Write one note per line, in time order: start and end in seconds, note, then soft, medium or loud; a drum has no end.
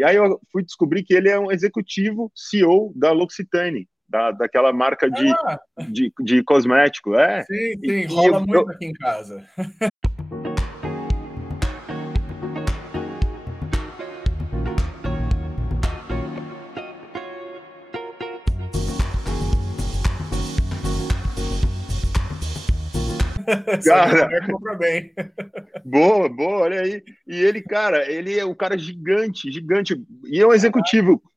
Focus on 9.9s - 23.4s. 10.04 muted clean electric guitar stroke medium
10.04 kick medium
10.18 muted clean electric guitar stroke soft
10.18 high conga medium
10.31 10.42 D#3 medium
10.31 10.42 F#3 medium
10.31 10.42 A#3 medium
10.31 10.42 C#4 medium
10.31 10.42 F#4 medium
10.45 10.57 D#3 medium
10.45 10.57 F#3 medium
10.45 10.57 A#3 medium
10.45 10.57 C#4 medium
10.45 10.57 D#4 medium
10.45 10.57 F#4 medium
10.45 10.58 F#4 medium
10.45 10.58 C#5 medium
10.58 kick medium
10.58 clap loud
10.71 muted clean electric guitar stroke soft
10.83 11.86 D#3 medium
10.83 11.86 F#3 medium
10.83 11.86 A#3 medium
10.83 11.87 C#4 medium
10.83 11.24 D#4 medium
10.83 11.25 F#4 medium
10.83 11.25 G#4 medium
10.83 11.87 G#4 medium
10.83 high conga medium
11.10 kick loud
11.37 low conga medium
11.51 high conga medium
11.62 11.77 D#4 medium
11.62 11.77 F#4 medium
11.62 11.78 C#5 medium
11.62 kick medium
11.62 clap loud
11.89 12.39 D#3 medium
11.89 12.39 F#3 medium
11.89 12.39 A#3 medium
11.89 12.39 C#4 medium
11.89 12.03 D#4 loud
11.89 12.04 F#4 medium
11.89 12.39 F#4 medium
11.89 12.04 C#5 loud
12.15 muted clean electric guitar stroke loud
12.15 kick loud
12.29 muted clean electric guitar stroke soft
12.29 high conga medium
12.42 12.53 D#3 medium
12.42 12.53 F#3 medium
12.42 12.53 A#3 medium
12.42 12.53 C#4 medium
12.42 12.53 F#4 loud
12.55 12.67 D#3 medium
12.55 12.67 F#3 medium
12.55 12.68 A#3 medium
12.55 12.68 C#4 medium
12.55 12.68 D#4 medium
12.55 12.68 F#4 medium
12.55 12.69 F#4 medium
12.55 12.69 C#5 medium
12.68 kick medium
12.68 clap loud
12.82 muted clean electric guitar stroke soft
12.94 13.08 D#3 medium
12.94 13.08 F#3 medium
12.94 13.08 A#3 medium
12.94 13.08 C#4 medium
12.94 13.35 D#4 medium
12.94 13.35 F#4 medium
12.94 13.08 F#4 loud
12.94 13.36 G#4 medium
12.94 high conga medium
13.22 kick loud
13.47 low conga medium
13.62 high conga medium
13.73 13.87 D#4 medium
13.73 13.88 F#4 medium
13.73 13.88 A#4 medium
13.73 13.98 F#5 medium
13.73 kick medium
13.73 clap loud
13.99 14.31 F4 medium
13.99 14.32 F#4 medium
13.99 14.32 C#5 loud
13.99 14.24 D#5 medium
14.26 14.44 D#2 medium
14.26 kick loud
14.40 muted clean electric guitar stroke soft
14.40 high conga medium
14.52 14.66 A#1 medium
14.52 14.63 D#3 medium
14.52 14.63 F#3 medium
14.52 14.63 A#3 medium
14.52 14.63 C#4 medium
14.52 14.63 F4 medium
14.66 14.78 D#3 medium
14.66 14.78 F#3 medium
14.66 14.78 A#3 medium
14.66 14.78 C#4 medium
14.66 14.78 F4 medium
14.66 14.79 F4 medium
14.66 14.79 F#4 medium
14.66 14.79 A#4 medium
14.66 muted fingered electric bass stroke soft
14.78 14.87 D#2 medium
14.78 kick loud
14.78 clap loud
14.92 muted clean electric guitar stroke soft
15.04 15.14 A#1 medium
15.04 16.07 D#3 medium
15.04 16.07 F#3 medium
15.04 16.08 A#3 medium
15.04 16.08 C#4 medium
15.04 15.45 F4 medium
15.04 15.45 F#4 medium
15.04 15.46 C#5 medium
15.04 high conga medium
15.19 15.27 A#1 medium
15.31 15.49 D#2 medium
15.31 kick loud
15.57 15.67 A#1 medium
15.57 low conga medium
15.71 15.80 A#1 medium
15.71 high conga medium
15.83 15.93 D#2 medium
15.83 15.98 F4 medium
15.83 15.98 F#4 medium
15.83 15.99 D#5 medium
15.83 kick medium
15.83 clap loud
16.10 16.19 A#1 medium
16.10 16.37 D#3 medium
16.10 16.37 F#3 medium
16.10 16.37 A#3 medium
16.10 16.37 C#4 medium
16.10 16.24 F4 loud
16.10 16.37 F4 medium
16.10 16.25 F#4 loud
16.10 16.25 C#5 loud
16.36 muted clean electric guitar stroke loud
16.50 muted clean electric guitar stroke soft
16.77 16.89 F4 medium
16.77 16.90 F#4 medium
16.77 16.90 D#5 medium
17.03 muted clean electric guitar stroke soft
17.15 17.56 F4 medium
17.15 17.56 F#4 medium
17.15 17.57 C#5 medium
17.94 18.09 F4 medium
17.94 18.09 F#4 medium
17.94 18.09 A#4 medium
18.21 18.35 F4 loud
18.21 18.35 F#4 loud
18.21 18.36 A#4 loud
18.47 18.65 F#2 medium
18.47 kick loud
18.47 muted conga medium
18.47 shaker soft
18.73 18.87 F#1 medium
18.73 18.84 D#3 medium
18.73 18.84 F#3 medium
18.73 18.84 A#3 medium
18.73 18.84 C#4 medium
18.73 18.85 F#4 medium
18.73 open hi-hat loud
18.73 high conga medium
18.73 shaker medium
18.87 18.99 D#3 medium
18.87 18.99 F#3 medium
18.87 18.99 A#3 medium
18.87 18.99 C#4 medium
18.87 18.99 F#4 medium
18.87 muted fingered electric bass stroke soft
18.87 muted conga medium
18.87 shaker medium
18.99 19.09 F#2 medium
18.99 kick loud
18.99 clap loud
18.99 shaker soft
19.14 kick medium
19.25 19.35 F#1 medium
19.25 20.28 D#3 medium
19.25 20.28 F#3 medium
19.25 20.29 A#3 medium
19.25 20.29 C#4 medium
19.25 20.29 G#4 loud
19.25 clap soft
19.25 open hi-hat loud
19.25 shaker medium
19.40 19.48 F#1 medium
19.40 muted conga soft
19.40 high conga medium
19.40 shaker medium
19.53 19.70 F#2 medium
19.53 kick loud
19.53 shaker soft
19.78 19.88 F#1 medium
19.78 open hi-hat loud
19.78 muted conga medium
19.78 low conga medium
19.78 shaker medium
19.93 20.01 F#1 medium
19.93 shaker medium
20.05 20.14 F#2 medium
20.05 kick loud
20.05 clap loud
20.05 shaker soft
20.20 high conga medium
20.31 20.41 F#1 medium
20.31 20.81 D#3 medium
20.31 20.81 F#3 medium
20.31 20.81 A#3 medium
20.31 20.81 C#4 medium
20.31 20.81 F#4 medium
20.31 open hi-hat loud
20.31 muted conga medium
20.31 shaker medium
20.46 shaker medium
20.58 20.76 F#2 medium
20.58 kick loud
20.58 shaker soft
20.72 clap soft
20.72 muted conga medium
20.83 20.97 F#1 medium
20.83 20.95 D#3 loud
20.83 20.95 F#3 medium
20.83 20.95 A#3 medium
20.83 20.95 C#4 medium
20.83 20.95 F#4 loud
20.83 open hi-hat loud
20.83 high conga medium
20.83 shaker medium
20.98 21.10 D#3 medium
20.98 21.10 F#3 medium
20.98 21.10 A#3 medium
20.98 21.10 C#4 medium
20.98 21.10 F#4 medium
20.98 muted fingered electric bass stroke soft
20.98 shaker medium
21.10 21.19 F#2 medium
21.10 kick loud
21.10 clap loud
21.10 shaker soft
21.25 kick medium
21.25 open hi-hat medium
21.25 muted conga soft
21.36 21.46 F#1 medium
21.36 21.50 D#3 medium
21.36 21.50 F#3 medium
21.36 21.50 A#3 medium
21.36 21.50 C#4 medium
21.36 21.50 F#4 loud
21.36 open hi-hat loud
21.36 shaker medium
21.51 21.59 F#1 medium
21.51 high conga medium
21.51 shaker medium
21.63 21.81 F#2 medium
21.63 kick loud
21.63 muted conga medium
21.63 shaker soft
21.89 21.98 F#1 medium
21.89 open hi-hat loud
21.89 low conga medium
21.89 shaker medium
22.03 22.11 F#1 medium
22.03 kick medium
22.03 shaker medium
22.15 22.25 F#2 medium
22.15 kick loud
22.15 clap loud
22.15 muted conga soft
22.15 shaker medium
22.30 high conga medium
22.42 22.51 D#2 medium
22.42 open hi-hat loud
22.42 shaker medium
22.55 muted conga medium
22.55 shaker medium
22.68 22.86 D#2 medium
22.68 kick loud
22.68 shaker soft
22.94 23.08 A#1 medium
22.94 23.05 D#3 medium
22.94 23.05 F#3 medium
22.94 23.05 A#3 medium
22.94 23.06 C#4 medium
22.94 23.06 F4 medium
22.94 open hi-hat loud
22.94 high conga loud
22.94 shaker medium
23.08 23.20 D#3 medium
23.08 23.20 F#3 medium
23.08 23.20 A#3 medium
23.08 23.20 C#4 medium
23.08 23.21 F4 loud
23.08 muted fingered electric bass stroke soft
23.08 muted conga soft
23.08 shaker medium
23.20 23.30 D#2 medium
23.20 kick loud
23.20 clap loud
23.20 shaker soft